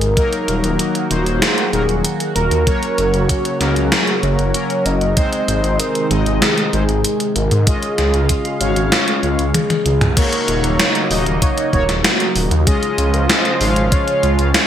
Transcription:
Already playing: analog synth pad C3 D#3 G#3 D#4, soft synth lead A#4
0.01 detuned saw bass G#1, closed hi-hat
0.17 analog synth pad D#3 F#3 A#3 F#4, analog polysynth F#3 A#3 D#4 A#4, kick, closed hi-hat
0.33 closed hi-hat
0.48 detuned saw bass D#1, closed hi-hat
0.64 detuned saw bass D#1, closed hi-hat
0.79 soft synth lead F#4, closed hi-hat
0.95 closed hi-hat
1.11 detuned saw bass D#1, analog polysynth F#3 A#3 D#4 C5, closed hi-hat
1.26 detuned saw bass D#1, closed hi-hat
1.42 soft synth lead G#4, snare, closed hi-hat
1.58 closed hi-hat
1.73 detuned saw bass D#1, analog polysynth F#3 A#3 D#4 A#4, soft synth lead G#4, closed hi-hat
1.89 detuned saw bass D#1, closed hi-hat
2.05 closed hi-hat
2.20 closed hi-hat
2.35 detuned saw bass D#1, soft synth lead A#4, closed hi-hat
2.51 detuned saw bass D#2, closed hi-hat
2.67 analog synth pad C#3 F#3, analog polysynth F#3 A#3 C#4 C#5, kick, closed hi-hat
2.83 closed hi-hat
2.98 detuned saw bass F#1, closed hi-hat
3.14 detuned saw bass F#1, closed hi-hat
3.29 soft synth lead F#4, kick, closed hi-hat
3.45 closed hi-hat
3.61 detuned saw bass C#2, analog polysynth F#3 A#3 C#4 A#4, snare, closed hi-hat
3.76 detuned saw bass C#2, closed hi-hat
3.92 soft synth lead G#4, snare, closed hi-hat
4.07 closed hi-hat
4.23 detuned saw bass F#1, soft synth lead C#5, closed hi-hat
4.39 detuned saw bass F#1, closed hi-hat
4.54 analog polysynth F#3 A#3 C#4 A#4, closed hi-hat
4.70 closed hi-hat
4.85 detuned saw bass F#1, soft synth lead D#5, closed hi-hat
5.01 detuned saw bass F#1, closed hi-hat
5.17 analog synth pad C3 D#3 G#3 D#4, analog polysynth G#3 C4 D#4 C5, kick, closed hi-hat
5.33 closed hi-hat
5.48 detuned saw bass G#1, closed hi-hat
5.64 detuned saw bass G#1, closed hi-hat
5.79 soft synth lead A#4, closed hi-hat
5.95 closed hi-hat
6.11 detuned saw bass G#1, analog polysynth G#3 C4 D#4 D#5, soft synth lead G#4, closed hi-hat
6.26 detuned saw bass G#1, closed hi-hat
6.42 snare, closed hi-hat
6.58 closed hi-hat
6.73 detuned saw bass G#1, analog polysynth G#3 C4 D#4 C5, soft synth lead G#4, closed hi-hat
6.89 detuned saw bass G#1, closed hi-hat
7.04 closed hi-hat
7.20 closed hi-hat
7.36 detuned saw bass G#1, soft synth lead A#4, closed hi-hat
7.51 detuned saw bass G#2, closed hi-hat
7.67 analog synth pad C#3 F5, analog polysynth G#3 C#4 F4 D#5, soft synth lead G#4, kick, closed hi-hat
7.83 closed hi-hat
7.98 detuned saw bass C#2, snare, closed hi-hat
8.14 detuned saw bass C#2, closed hi-hat
8.29 kick, closed hi-hat
8.45 closed hi-hat
8.61 detuned saw bass G#1, analog polysynth G#3 C#4 C#5 F5, soft synth lead F#4, closed hi-hat
8.76 detuned saw bass G#1, closed hi-hat
8.92 soft synth lead F4, snare, closed hi-hat
9.08 closed hi-hat
9.23 detuned saw bass C#2, closed hi-hat
9.39 detuned saw bass C#2, closed hi-hat
9.54 soft synth lead G#4, closed hi-hat, high tom
9.70 closed hi-hat, high tom
9.86 detuned saw bass C#2, closed hi-hat
10.01 detuned saw bass C#2, closed hi-hat, mid tom
10.17 analog synth pad C#3 F#3 A#3 D#4, analog polysynth A#3 D#4 F#4 C#5, soft synth lead A#4, kick, closed hi-hat, crash
10.33 closed hi-hat
10.48 detuned saw bass D#1, closed hi-hat
10.64 detuned saw bass D#1, soft synth lead C#5, closed hi-hat
10.79 snare, closed hi-hat
10.95 closed hi-hat
11.11 detuned saw bass D#1, analog polysynth A#3 D#4 F#4 D#5, soft synth lead D#5, open hi-hat
11.26 detuned saw bass D#1, closed hi-hat
11.42 soft synth lead C#5, kick, closed hi-hat
11.58 closed hi-hat
11.73 detuned saw bass D#1, analog polysynth A#3 D#4 F#4 C#5, soft synth lead C#5, kick, closed hi-hat
11.89 detuned saw bass D#1, snare, closed hi-hat
12.04 soft synth lead F#4, snare, closed hi-hat
12.20 closed hi-hat
12.36 detuned saw bass D#1, open hi-hat
12.51 detuned saw bass D#2, closed hi-hat
12.67 analog synth pad C#3 F3 G#3 F4, analog polysynth G#3 C#4 F4 D#5, soft synth lead G#4, kick, closed hi-hat
12.83 closed hi-hat
12.98 detuned saw bass C#2, closed hi-hat
13.14 detuned saw bass C#2, soft synth lead C5, closed hi-hat
13.29 snare, closed hi-hat
13.45 closed hi-hat
13.61 detuned saw bass G#1, analog polysynth G#3 C#4 F4 F5, open hi-hat
13.76 detuned saw bass G#1, closed hi-hat
13.92 soft synth lead C#5, kick, closed hi-hat
14.08 closed hi-hat
14.23 detuned saw bass C#2, closed hi-hat
14.39 detuned saw bass C#2, closed hi-hat
14.54 analog polysynth G#3 C#4 F4 C#5, soft synth lead G#4, snare, closed hi-hat

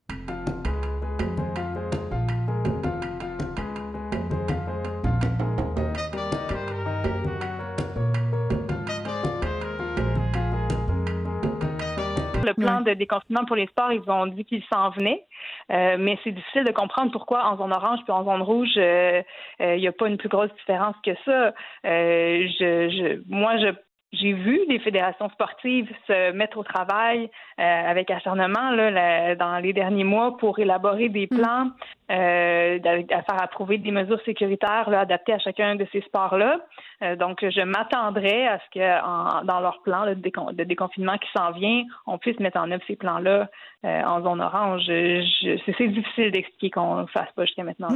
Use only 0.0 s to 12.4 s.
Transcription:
0.09 upright bass F1, high conga, high timbale, claves
0.28 grand piano F3 F4 F5, high conga, high timbale
0.46 high conga, low timbale
0.65 upright bass C#2, grand piano G#3 G#4 B4, high timbale, claves
0.83 high conga, high timbale
1.02 grand piano G#3 G#4 B4, high conga
1.19 upright bass F2, high conga, high timbale, low timbale, claves
1.37 grand piano G#3 G#4 C5, high conga
1.56 grand piano F3 F4 F5, high conga, high timbale, claves
1.75 grand piano G#3 G#4 C5, high conga
1.92 high conga, high timbale, low timbale
2.11 upright bass A#1, grand piano F3 F4 F5, high conga
2.29 high conga, high timbale, claves
2.48 grand piano G#3 G#4 A#4, high conga
2.65 upright bass F1, high conga, high timbale, low timbale
2.83 grand piano F3 F4 F5, high conga, high timbale
3.02 high conga, high timbale, claves
3.20 grand piano F3 F4 F5, high conga, high timbale
3.39 high conga, low timbale
3.57 upright bass C#2, grand piano G#3 G#4 B4, high timbale, claves
3.76 high conga, high timbale
3.94 grand piano G#3 G#4 B4, high conga
4.12 upright bass F2, high conga, high timbale, low timbale, claves
4.30 grand piano G#3 G#4 C5, high conga
4.48 grand piano F3 F4 F5, high conga, high timbale, claves
4.67 grand piano G#3 G#4 C5
4.85 high timbale, low timbale
5.03 upright bass A#1, grand piano F3 F4 F5, low conga
5.21 low conga, high timbale, claves
5.40 grand piano G#3 G#4 A#4, high timbale
5.58 upright bass D#2, low conga, high timbale
5.76 grand piano D#3 D#4 D#5, low conga, low timbale
5.95 trumpet D#5, high conga, high timbale, claves
6.13 grand piano G3 G4 A#4, trumpet D5, high conga, high timbale
6.32 grand piano D#3 D#4 D#5, high conga, low timbale
6.49 upright bass G2, grand piano G3 G4 A#4, high timbale, claves
6.54 trumpet C5
6.68 trumpet A#4, high conga, high timbale
6.86 grand piano D#3 D#4 D#5, high conga
7.04 upright bass F#2, grand piano A#3 G4 A#4, high conga, high timbale, low timbale, claves
7.24 trumpet F#4, high conga
7.40 grand piano F#3 F#4 F#5, high conga, high timbale, claves
7.59 grand piano A#3 A#4 C#5, high conga
7.78 high conga, high timbale, low timbale
7.96 upright bass A#2, grand piano A#3 A#4 C#5, high conga
8.14 high conga, high timbale, claves
8.32 grand piano A#3 A#4 C#5, high conga
8.50 upright bass G#2, high conga, high timbale, low timbale
8.68 grand piano F3 F4 F5, high conga, high timbale
8.87 trumpet D#5, high conga, high timbale, claves
9.05 grand piano G#3 G#4 C5, trumpet D5, high conga, high timbale
9.23 grand piano F3 F4 F5, high conga, low timbale
9.42 upright bass D#2, grand piano G#3 G#4 C5, trumpet C5, high timbale, claves
9.61 trumpet A#4, high conga, high timbale
9.79 grand piano F3 F4 F5, high conga
9.97 upright bass A#1, grand piano G#3 G#4 C5, high conga, high timbale, low timbale, claves
10.15 trumpet G#4, high conga
10.34 grand piano F3 F4 F5, high conga, high timbale, claves
10.52 grand piano G#3 G#4 A#4, high conga
10.70 high conga, high timbale, low timbale
10.88 upright bass F2, grand piano G#3 G#4 A#4, high conga
11.07 high conga, high timbale, claves
11.25 grand piano G#3 G#4 A#4, high conga
11.43 upright bass D#2, high conga, high timbale, low timbale
11.61 grand piano D#3 D#4 D#5, high conga, high timbale
11.79 trumpet D#5, high conga, high timbale, claves
11.97 grand piano G3 G4 A#4, trumpet D5, high conga, high timbale
12.16 grand piano D#3 D#4 D#5, high conga, low timbale
12.34 upright bass A#1, grand piano G3 G4 A#4, trumpet C5, high timbale, claves

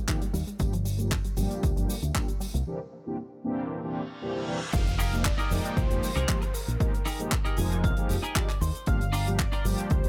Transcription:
0.08 synth arpeggio sound D#3, analog polysynth F3 G#3 A#3 D#4 G4, kick, clap, closed hi-hat, tambourine, shaker
0.21 synth arpeggio sound G3, closed hi-hat, tambourine, shaker
0.34 fingered electric bass D#2, synth arpeggio sound G3, open hi-hat, tambourine, shaker
0.46 synth arpeggio sound G#3, closed hi-hat, tambourine, shaker
0.59 fingered electric bass G1, synth arpeggio sound D3, analog polysynth F3 G3 A#3 D4 G4, kick, closed hi-hat, tambourine, shaker
0.72 synth arpeggio sound F3, closed hi-hat, tambourine, shaker
0.85 synth arpeggio sound G3, open hi-hat, tambourine, shaker
0.99 analog polysynth F3 G3 A#3 D4 G4, synth arpeggio sound A#3, closed hi-hat, tambourine, shaker
1.11 synth arpeggio sound D3, kick, clap, closed hi-hat, tambourine, shaker
1.25 synth arpeggio sound G3, closed hi-hat, tambourine, shaker
1.37 fingered electric bass G1, analog polysynth F3 G3 A#3 D4 G4, synth arpeggio sound G3, open hi-hat, tambourine, shaker
1.51 synth arpeggio sound A#3, closed hi-hat, tambourine, shaker
1.63 fingered electric bass D2, kick, closed hi-hat, tambourine, shaker
1.76 fingered electric bass G1, analog polysynth F3 G3 A#3 D4 G4, synth arpeggio sound F3, closed hi-hat, tambourine, shaker
1.89 synth arpeggio sound G3, open hi-hat, tambourine, shaker
2.02 fingered electric bass D2, synth arpeggio sound A#3, closed hi-hat, tambourine, shaker
2.14 synth arpeggio sound D3, analog polysynth F3 G3 A#3 D4 G4, kick, clap, closed hi-hat, tambourine, shaker
2.28 synth arpeggio sound G3, closed hi-hat, tambourine, shaker
2.40 synth arpeggio sound G3, open hi-hat, tambourine, shaker
2.54 fingered electric bass C2, synth arpeggio sound A#3, closed hi-hat, tambourine, shaker
2.66 analog polysynth E3 A#3 C4 D4 G4
3.06 analog polysynth E3 A#3 C4 D4 G4
3.44 analog polysynth E3 A#3 C4 D4 G4
3.70 reverse cymbal
3.83 analog polysynth E3 A#3 C4 D4 G4
4.21 analog polysynth E3 A#3 C4 D4 G4
4.35 analog polysynth E3 A#3 C4 D4 G4
4.47 analog polysynth E3 A#3 C4 D4 G4
4.73 fingered electric bass F1, analog polysynth F3 G#3 A#3 D#4 G4, analog synth lead F5, kick, closed hi-hat, crash, downlifter, shaker
4.87 closed hi-hat, shaker
4.99 clean electric guitar D#4 G4 G#4 A#4, open hi-hat, shaker
5.12 analog polysynth F3 G#3 A#3 D#4 G4, closed hi-hat, shaker
5.25 analog synth lead D5, muted clean electric guitar stroke, kick, clap, closed hi-hat, shaker
5.38 clean electric guitar D#4 G4 G#4 A#4, closed hi-hat, shaker
5.50 fingered electric bass F1, analog polysynth F3 G#3 A#3 D#4 G5, open hi-hat, shaker
5.64 muted clean electric guitar stroke, closed hi-hat, shaker
5.76 fingered electric bass C2, analog synth lead C5, kick, closed hi-hat, shaker
5.90 fingered electric bass F1, analog polysynth F3 G#3 A#3 D#4 G4, closed hi-hat, shaker
6.02 analog synth lead C5, open hi-hat, shaker
6.16 fingered electric bass C2, clean electric guitar D#4 G4 G#4 A#4, closed hi-hat, shaker
6.28 analog polysynth F3 G#3 A#3 D#4 G4, kick, clap, closed hi-hat, shaker
6.42 muted clean electric guitar stroke, closed hi-hat, shaker
6.54 analog synth lead A#4, muted clean electric guitar stroke, open hi-hat, shaker
6.68 fingered electric bass A#1, closed hi-hat, shaker
6.80 analog polysynth F3 G#3 A#3 D#4 G4, kick, closed hi-hat, shaker
6.94 closed hi-hat, shaker
7.05 clean electric guitar D#4 G4 G#4 A#4, open hi-hat, shaker
7.19 analog polysynth F3 G#3 A#3 D#4 G4, closed hi-hat, shaker
7.32 muted clean electric guitar stroke, kick, clap, closed hi-hat, shaker
7.45 clean electric guitar D#4 G4 G#4 A#4, closed hi-hat, shaker
7.57 fingered electric bass F1, analog polysynth F3 G#3 A#3 D#4, clean electric guitar G#5, open hi-hat, shaker
7.71 muted clean electric guitar stroke, closed hi-hat, shaker
7.84 fingered electric bass C2, clean electric guitar F5, kick, closed hi-hat, shaker
7.97 analog polysynth F3 G#3 A#3 D#4 G4, closed hi-hat, shaker
8.09 fingered electric bass F1, open hi-hat, shaker
8.22 clean electric guitar D#4 G4 G#4 A#4 D#5, closed hi-hat, shaker
8.35 analog polysynth F3 G#3 A#3 D#4 G4, clean electric guitar D5, kick, clap, closed hi-hat, shaker
8.48 muted clean electric guitar stroke, clap, closed hi-hat, shaker
8.61 fingered electric bass D#2, clean electric guitar C5, muted clean electric guitar stroke, open hi-hat, shaker
8.75 closed hi-hat, shaker
8.86 fingered electric bass G1, analog polysynth F3 G3 A#3 D4 G4, analog synth lead F5, kick, closed hi-hat, shaker
9.01 closed hi-hat, shaker
9.12 clean electric guitar D4 F4 G4 A#4, open hi-hat, shaker
9.26 analog polysynth F3 G3 A#3 D4 G4, closed hi-hat, shaker
9.39 analog synth lead D5, kick, clap, closed hi-hat, shaker
9.52 clean electric guitar D4 F4 G4 A#4, closed hi-hat, shaker
9.64 fingered electric bass G1, analog polysynth F3 G3 A#3 D4 G4, open hi-hat, shaker
9.78 muted clean electric guitar stroke, closed hi-hat, shaker
9.90 fingered electric bass D2, analog synth lead C5, kick, closed hi-hat, shaker
10.04 fingered electric bass G1, analog polysynth F3 G3 A#3 D4 G4, closed hi-hat, shaker

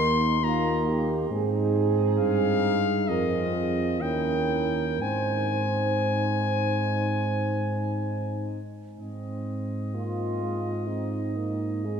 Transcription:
Already playing: tuba D#2, trombone A#3, trombone section D#4, french horn section A#4, cornet C6
0.42 trombone A#3, trombone section D#4, french horn section F4, cornet A#5
0.87 french horn section G4
1.29 tuba G#2, trombone C4, trombone section D#4, french horn section G#4
2.18 tuba G2, cornet F5
3.08 tuba F2, trombone C4, trombone section F4, french horn section A#4, cornet D#5
3.54 french horn section G#4
4.00 tuba D#2, trombone C#4, trombone section E4, french horn section A#4, cornet G5
4.99 tuba G#2, trombone C4, trombone section D#4, french horn section C5, cornet G#5
8.98 tuba G#2, trombone section C4, trombone C4, cornet D#5
9.95 trombone A#3, french horn section F4
10.41 trombone G#3
10.86 trombone C4, french horn section D#4
11.37 trombone A#3
11.84 trombone G#3, french horn section G#4

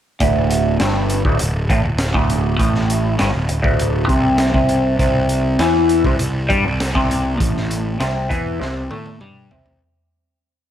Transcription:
0.20 picked electric bass D1, clean electric guitar D2, kick, closed hi-hat
0.51 closed hi-hat
0.80 picked electric bass G1, clean electric guitar G2, snare, closed hi-hat
1.10 closed hi-hat
1.25 picked electric bass D1, clean electric guitar D2, kick
1.39 picked electric bass D1, clean electric guitar D2, closed hi-hat
1.70 picked electric bass A1, clean electric guitar A2, kick, closed hi-hat
1.85 picked electric bass D1, clean electric guitar D2
1.98 snare, closed hi-hat
2.14 picked electric bass D1, clean electric guitar D2, kick
2.30 closed hi-hat
2.59 picked electric bass A1, clean electric guitar A2, kick, closed hi-hat
2.75 snare
2.90 closed hi-hat
3.19 picked electric bass G1, clean electric guitar G2, snare, closed hi-hat
3.34 picked electric bass D1, clean electric guitar D2
3.49 picked electric bass D1, clean electric guitar D2, closed hi-hat
3.62 picked electric bass D1, clean electric guitar D2, kick
3.79 closed hi-hat
4.08 picked electric bass C2, clean electric guitar C3, kick, closed hi-hat
4.38 snare, closed hi-hat
4.54 picked electric bass C2, clean electric guitar C3, kick
4.69 closed hi-hat
4.99 picked electric bass C2, clean electric guitar C3, kick, closed hi-hat
5.29 closed hi-hat
5.59 picked electric bass E2, clean electric guitar E3, snare, closed hi-hat
5.89 closed hi-hat
6.04 picked electric bass C2, clean electric guitar C3, kick
6.19 picked electric bass C2, clean electric guitar C3, closed hi-hat
6.49 picked electric bass G2, clean electric guitar G3, kick, closed hi-hat
6.65 picked electric bass C2, clean electric guitar C3
6.80 snare, closed hi-hat
6.95 picked electric bass C2, clean electric guitar C3, kick
7.11 closed hi-hat
7.38 picked electric bass A1, clean electric guitar A2, kick, closed hi-hat
7.57 snare
7.71 closed hi-hat
8.00 picked electric bass C2, clean electric guitar C3, snare, closed hi-hat
8.29 picked electric bass E2, clean electric guitar E3, kick, closed hi-hat
8.60 picked electric bass C2, clean electric guitar C3, snare
8.91 picked electric bass A2, clean electric guitar A3, high tom
9.06 high tom
9.21 picked electric bass G2, clean electric guitar G3, mid tom
9.51 picked electric bass C2, clean electric guitar C3, floor tom
9.66 floor tom

